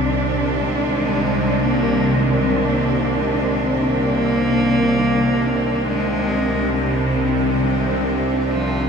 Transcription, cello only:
0.59 1.64 G#3 loud
1.63 2.16 A#3 loud
2.15 2.70 G#3 loud
2.68 3.22 A#3 loud
3.21 3.75 G#3 medium
3.73 5.87 A#3 loud
5.85 6.90 G#3 loud
6.89 7.69 G3 medium
8.48 8.89 F3 medium

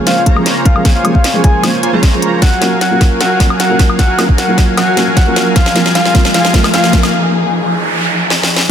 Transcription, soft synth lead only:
0.07 0.22 F5 loud
0.65 0.81 F5 loud
0.95 1.05 F5 medium
1.15 1.30 F5 medium
1.44 1.60 G#5 loud
2.42 2.62 F#5 loud
2.81 3.02 F#5 medium
3.21 3.41 F#5 medium
3.60 3.80 F#5 medium
3.99 4.19 F#5 loud
4.38 4.59 F#5 medium
4.77 4.98 F#5 loud
5.17 5.37 F#5 medium
5.56 5.76 F5 loud
5.95 6.15 F5 loud
6.34 6.55 F5 loud
6.74 6.94 F5 loud

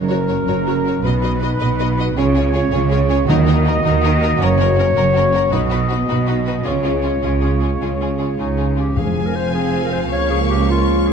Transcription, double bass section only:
0.00 0.41 F#1 medium
0.48 0.97 F#1 medium
1.03 1.53 B1 medium
1.61 2.10 B1 medium
2.17 2.66 C#2 medium
2.72 3.22 C#2 medium
3.29 3.78 D#2 medium
3.84 4.33 D#2 medium
4.40 4.89 F#1 medium
4.96 5.46 F#1 medium
5.53 6.02 B1 medium
6.09 6.59 B1 medium
6.65 7.16 C#2 medium
7.22 7.73 C#2 medium
7.81 8.32 C#2 soft
8.39 8.90 C#2 medium
8.98 10.07 F1 soft
10.11 11.12 C#2 medium

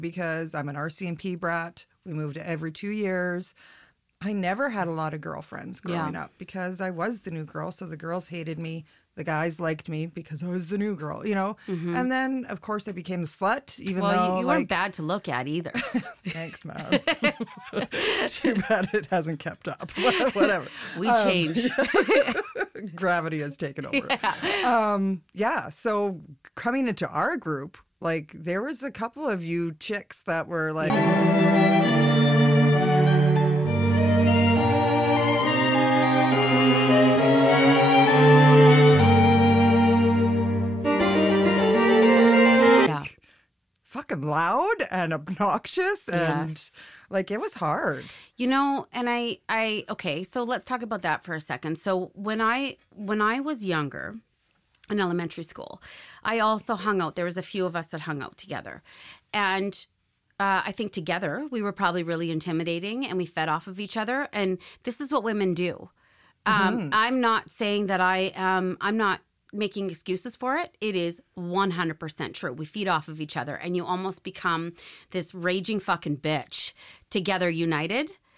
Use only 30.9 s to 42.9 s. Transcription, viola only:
30.95 31.85 G3 soft
31.85 32.74 A#3 soft
32.75 33.44 F#3 soft
33.66 34.58 A#3 soft
34.57 35.45 D4 soft
35.45 36.34 D#4 soft
36.32 37.19 C4 soft
37.20 38.03 C#4 medium
38.08 39.01 C4 medium
39.00 40.65 A#3 soft
40.85 41.75 G3 soft
41.73 42.60 A#3 medium
42.61 42.87 C4 medium

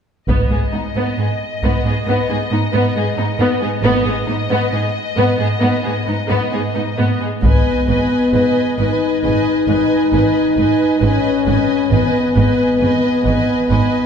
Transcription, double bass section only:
0.28 0.49 G#1 soft
3.83 4.04 G#1 medium
7.43 7.51 G#1 soft
7.88 7.96 G#1 soft
8.33 8.41 G#1 soft
8.78 8.86 G#1 soft
9.23 9.31 G#1 soft
9.68 9.76 G#1 soft
10.13 10.21 G#1 soft
10.57 10.65 G#1 soft
11.02 11.10 G#1 soft
11.46 11.54 G#1 soft
11.91 11.99 G#1 soft
12.36 12.44 G#1 soft
12.80 12.88 G#1 soft
13.25 13.33 G#1 soft
13.69 13.77 G#1 soft

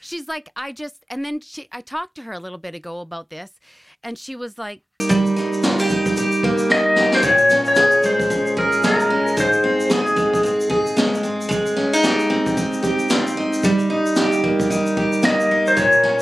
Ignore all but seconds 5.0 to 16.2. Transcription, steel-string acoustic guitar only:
5.00 6.44 A#3 medium
5.00 5.35 D#4 medium
5.00 5.63 G4 medium
5.09 7.23 G3 medium
5.36 5.90 D#4 medium
5.64 5.80 F4 medium
5.80 6.16 G4 soft
5.91 6.70 D#4 medium
6.17 6.97 G4 medium
6.44 7.80 A#3 medium
6.71 7.30 D#4 medium
6.98 7.31 G4 medium
7.23 9.37 A#2 medium
7.51 8.29 C#4 medium
7.77 8.56 G#4 medium
8.04 8.84 G#3 medium
8.30 9.09 C#4 soft
8.57 9.89 G#4 medium
8.84 10.16 G#3 medium
9.10 9.44 C#4 medium
9.37 11.50 G#2 medium
9.64 10.43 C4 medium
9.90 10.69 G#4 medium
10.16 10.96 G#3 soft
10.43 11.23 C4 medium
10.70 12.03 G#4 medium
10.97 11.49 G#3 medium
11.23 11.76 C4 soft
11.49 13.63 G#3 medium
11.76 11.93 C#4 medium
11.93 12.56 D#4 soft
12.03 12.82 G4 medium
12.30 13.09 C4 medium
12.57 13.37 D#4 medium
12.83 14.17 G4 medium
13.10 13.70 C4 medium
13.37 13.89 D#4 medium
13.65 15.77 G3 medium
13.90 14.69 D#4 soft
14.17 14.96 G4 medium
14.44 15.22 A#3 soft
14.71 15.50 D#4 soft
14.97 15.83 G4 medium
15.23 16.21 A#3 medium
15.51 15.84 D#4 soft
15.77 16.21 A#2 medium
16.04 16.21 C#4 soft

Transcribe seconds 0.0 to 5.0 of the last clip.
She's like, I just, and then she, I talked to her a little bit ago about this, and she was like,